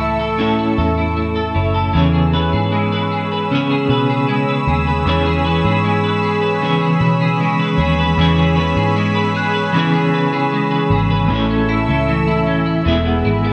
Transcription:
Already playing: C#2 A2 E3 A3 E4 A4 C#5 E5 C#6 E6 A6
0.00 E4
0.19 A4
0.38 A2 A3 C#4 E4 A4 C#5
0.59 E4
0.78 E2 A4
0.98 E4
1.17 A3
1.36 A4
1.55 F#1 E4 A4 C#5
1.60 E4
1.75 A4
1.93 E2 C#3 E3 B3 C#4 G#4 C#5 B5
2.13 G#4
2.33 B3 G#4 B4 C#5
2.38 C#4
2.53 G#2 G#4
2.72 G#3
2.92 B4
3.11 G#4
3.32 B4
3.50 C#3 B3 C#4
3.54 G#4 C#5
3.71 G#4
3.89 B2 B4
4.10 G#4
4.28 G#3
4.49 B4
4.67 D#2 G#4
4.87 B4
5.05 E2 C#3 E3 B3 C#4 G#4 C#5
5.26 G#4
5.44 B3 G#4 B4 C#5
5.49 C#4
5.64 G#2 G#4
5.84 G#3
6.04 B4
6.23 G#4
6.42 B4
6.62 C#3 E3 B3 C#4 G#4 C#5
6.81 G#4
7.01 B2 B4
7.21 G#4
7.40 G#3
7.59 B4
7.78 D#2 B3 G#4 C#5
7.83 C#4
7.99 B4
8.17 E2 C#3 E3 B3 C#4 G#4 C#5
8.38 G#4
8.56 B3 G#4 B4 C#5
8.61 C#4
8.76 G#2 G#4
8.96 G#3
9.15 B4
9.35 G#4 F#6
9.54 B4
9.72 C#3 E3 C#4
9.76 B3 G#4 C#5
9.94 G#4
10.13 B2 B4
10.33 G#4
10.52 G#3
10.71 B4
10.90 G#1 G#4
11.11 B4
11.28 A1 A2 A3 C#4 A4 E5 C#6 E6
11.32 E4 A4 C#5
11.50 C#4
11.69 E4 B6
11.89 C#2 C#4
12.08 E3
12.27 E4
12.47 C#4
12.66 E4
12.85 E1 E3 G#3 B3 E4 G#4 E5 B5 E6
13.05 B3
13.25 G#1 E4
13.44 B3

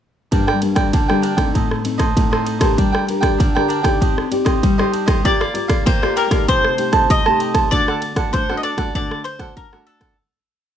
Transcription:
0.31 G2 G3 A#3 D4 A#4 D5 G5, kick, ride
0.47 A#4 D5 G5, cross-stick
0.61 G3 A#3 D4, muted cavaquinho stroke, ride
0.75 A#4 D5 G5, kick, cross-stick, ride
0.92 D3 D4 A#4 D5 G5, kick, ride
1.08 G3 A#3 D4 A#4 D5 G5, cross-stick
1.22 D4 A#4 D5 G5, ride
1.37 A3 C4 D#4 A#4 D5 G5, kick, cross-stick, ride
1.54 A2 D#4 A4 C5 D#5, kick, ride
1.71 cross-stick
1.84 A3 C4 D#4, muted cavaquinho stroke, ride
1.98 A4 C5 D#5, kick, cross-stick, ride
2.16 A2 A3 C4 D#4, kick, ride
2.31 A4 C5 D#5, cross-stick
2.45 D#4 A4 C5 D#5, ride
2.59 D4 G4 A4 A#4 C5 D#5, kick, cross-stick, ride
2.77 G3 D4 A#4 D5 G5, kick, ride
2.92 A#4 D5 G5, cross-stick
3.06 D4 G4 A#4, muted cavaquinho stroke, ride
3.21 A#4 D5 G5, kick, cross-stick, ride
3.38 D3 D4 A#4 D5 G5, kick, ride
3.55 D4 G4 A#4 D5 G5, cross-stick
3.68 D4 A#4 D5 G5, ride
3.83 D#4 G4 A#4 D5 G5, kick, cross-stick, ride
4.01 C4 D4 G4 C5 D#5, kick, ride
4.18 cross-stick
4.31 D#4 G4 D5, muted cavaquinho stroke, ride
4.45 G4 C5 D#5, kick, cross-stick, ride
4.63 G3, kick, ride
4.78 D#4 G4 C5 D5 D#5, cross-stick
4.92 D4 G4 C5 D#5, ride
5.06 G4 C5 D#5, kick, cross-stick, ride
5.24 A#3 F4 G4 A#4 D5 F5, kick, ride
5.40 A#4 D5 F5, cross-stick
5.54 F4 G4 D5, muted cavaquinho stroke, ride
5.68 A#4 D5 F5, kick, cross-stick, ride
5.85 A#3 G4 A#4 C5 D5 F5, kick, ride
6.02 F4 G4 A#4 D5 F5, cross-stick
6.16 G4 A#4 D5 F5, ride
6.30 A3 D#4 G4 A#4 D5 F5, kick, cross-stick, ride
6.48 C3 G4 C5 D#5 A5, kick, ride
6.64 cross-stick
6.78 A3 D#4 G4, muted cavaquinho stroke, ride
6.92 C5 D#5 A5, kick, cross-stick, ride
7.10 C3 D#5, kick, ride
7.26 A3 D#4 G4 C5 D#5 A5, cross-stick
7.39 G4 C5 D#5 A5, ride
7.54 C5 D#5 A5, kick, cross-stick, ride
7.71 D3 A3 D4 F#4 A4 D5 F#5, kick, ride
7.88 A4 D5 F#5, cross-stick
8.02 muted cavaquinho stroke, ride
8.16 A3 D4 F#4 A4 D5 F#5, kick, cross-stick, ride
8.33 A3 D4 A4 C5 D5 F#5, kick, ride
8.49 A3 D4 F#4 A4 D5 F#5, cross-stick
8.57 D#5
8.63 D4 A4 D5 F#5, ride
8.78 A3 D4 F#4 A4 D5 F#5, kick, cross-stick, ride
8.95 D3 A3 D4 F#4 A4 D5 F#5, kick, ride
9.11 cross-stick
9.24 C5, ride
9.39 A3 D4 F#4 A4 D5 F#5, kick, cross-stick, ride
9.57 A#4, kick, ride
9.72 A3 D4 F#4 A4 D5 F#5, cross-stick
9.86 D4 A4 D5 F#5, ride
10.01 A4 D5 F#5, kick, cross-stick, ride

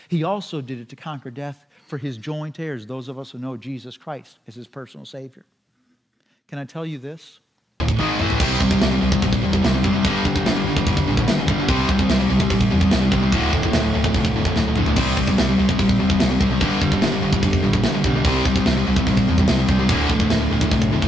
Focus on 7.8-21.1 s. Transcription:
7.80 D1 D2 A2
7.88 kick
7.99 G#1 G#2 D#3 G#3, high tom
8.19 A1 A2 E3 A3, mid tom
8.30 floor tom
8.40 C2 C3 G3 C4, kick, crash
8.60 C2 C3 G3, kick
8.71 C3 G3, kick
8.81 C2 C3 G3, snare, crash
8.92 C3 G3
9.01 C2 C3 G3
9.12 C3 G3, kick
9.22 A#1 C3 G3, kick, crash
9.33 kick
9.43 E1 C3 G3
9.53 C3 G3, kick
9.63 C2 C3 G3, snare, crash
9.74 C3 G3
9.84 F#1 C3 G3 C4, kick
9.96 C3 G3
10.05 G1 G2 D3 G3, kick, crash
10.25 G1 G2 D3, kick
10.36 G2 D3, kick
10.46 G1 G2 D3, snare, crash
10.57 G2 D3
10.66 G1 G2 D3
10.77 G2 D3, kick
10.87 F1 G2 D3, kick, crash
10.97 kick
11.07 A#1 G2 D3
11.17 G2 D3, kick
11.28 G1 G2 D3, snare, crash
11.39 G2 D3
11.47 G1 G2 D3 G3, kick
11.60 G2 D3
11.68 C2 C3 G3 C4, kick, crash
11.89 C2 C3 G3, kick
11.99 C3 G3, kick
12.09 C2 C3 G3, snare, crash
12.20 C3 G3
12.30 C2 C3 G3
12.40 C3 G3, kick
12.50 A#1 C3 G3, kick, crash
12.61 kick
12.71 E2 C3 G3
12.81 C3 G3, kick
12.91 C2 C3 G3, snare, crash
13.02 C3 G3
13.11 C2 C3 G3 C4, kick
13.23 C3 G3
13.32 D1 D2 A2 D3, kick, crash
13.53 D1 D2 A2, kick
13.63 D2 A2, kick
13.73 D1 D2 A2, snare, crash
13.84 D2 A2
13.94 D1 D2 A2
14.04 D2 A2, kick
14.14 C2 D2 A2, kick, crash
14.25 kick
14.36 F1 D2 A2
14.45 D2 A2, kick
14.56 D1 D2 A2, snare
14.67 D2 A2
14.76 D1 D2 A2 D3, mid tom
14.86 D2 A2, floor tom
14.96 C2 C3 G3 C4, kick, crash
15.17 C2 C3 G3, kick
15.27 C3 G3, kick
15.38 C2 C3 G3, snare, crash
15.48 C3 G3
15.58 C2 C3 G3
15.69 C3 G3, kick
15.78 A#1 C3 G3, kick, crash
15.89 kick
15.99 E1 C3 G3
16.09 C3 G3, kick
16.20 C2 C3 G3, snare, crash
16.30 C3 G3
16.40 C2 C3 G3 C4, kick
16.50 C3 G3
16.60 G1 G2 D3 G3, kick, crash
16.82 G1 G2 D3, kick
16.92 G2 D3, kick
17.02 G1 G2 D3, snare, crash
17.13 G2 D3
17.22 G1 G2 D3
17.32 G2 D3, kick
17.42 F1 G2 D3, kick, crash
17.53 kick
17.63 A#1 G2 D3
17.73 G2 D3, kick
17.83 G1 G2 D3, snare, crash
17.94 G2 D3
18.04 B1 G2 D3 G3, kick
18.15 G2 D3
18.24 C2 C3 G3 C4, kick, crash
18.45 C2 C3 G3, kick
18.56 C3 G3, kick
18.66 C2 C3 G3, snare, crash
18.77 C3 G3
18.87 C2 C3 G3
18.96 C3 G3, kick
19.07 A#1 C3 G3, kick, crash
19.17 kick
19.28 E2 C3 G3
19.38 C3 G3, kick
19.47 C2 C3 G3, snare, crash
19.59 C3 G3
19.68 C2 C3 G3 C4, kick
19.79 C3 G3
19.89 D1 D2 A2 D3, kick, crash
20.10 D1 D2 A2, kick
20.20 D2 A2, kick
20.30 D1 D2 A2, snare, crash
20.40 D2 A2
20.51 D1 D2 A2
20.61 D2 A2, kick
20.71 C2 D2 A2, kick, crash
20.82 kick
20.92 F1 D2 A2
21.02 D2 A2, kick

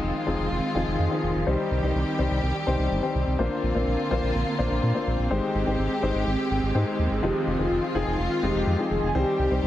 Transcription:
Already playing: D#3 F3 G#3 C4 D#4 F4 G#4
0.03 F1
0.26 F1 F3 C4 D#4 G#4
0.39 F1
0.51 F1
0.75 F1 F3 C4 D#4 G#4
0.87 F1
0.99 F2
1.11 F3 C4 D#4 G#4
1.23 F1
1.35 F1
1.47 C2 G3 C4 D#4 G4 C5
1.71 C2
1.83 C2 G3 C4 D#4 C5
1.95 C2
2.19 C2 G3 C4 D#4 C5
2.31 C2
2.43 C2
2.67 C2 G3 C4 D#4 C5
2.79 C2
2.91 G1
3.03 G3 C4 D#4 C5
3.15 C2
3.27 C2
3.39 A#1 D3 A#3 D4 F4 C5
3.63 A#1
3.75 A#1 A#3 D4 F4 C5
3.87 A#1
4.11 A#1 A#3 D4 F4 C5
4.23 A#1
4.35 A#1
4.59 A#1 A#3 D4 F4 C5
4.71 A#1
4.83 A#2
4.95 A#3 D4 F4 C5
5.07 A#1
5.19 A#1
5.31 G#1 D#3 G#3 D#4 G4 C5
5.55 G#1
5.67 G#1 G#3 D#4 G4 C5
5.79 G#1
6.03 G#1 G#3 D#4 G4 C5
6.15 G#1
6.27 G#1
6.51 G#1
6.63 G#1
6.75 G#2 G#3 D#4 G4 C5
6.99 D#2
7.11 G#1
7.23 F1 F3 G#3 C4 D#4 F4 G4
7.47 F1
7.59 F1 F3 C4 D#4 F4 G#4
7.71 F1
7.95 F1 F3 C4 D#4 G#4
8.07 F1 G#4
8.19 F1 F4
8.43 F1 F3 G#3 C4 D#4 G4
8.55 F1
8.66 F2
8.79 F3 C4 D#4 G#4
8.91 F1 G#4
9.03 F1
9.15 C2 G3 C4 D#4 G4 C5
9.39 C2
9.51 C2 G3 C4 D#4 C5
9.63 C2 G4

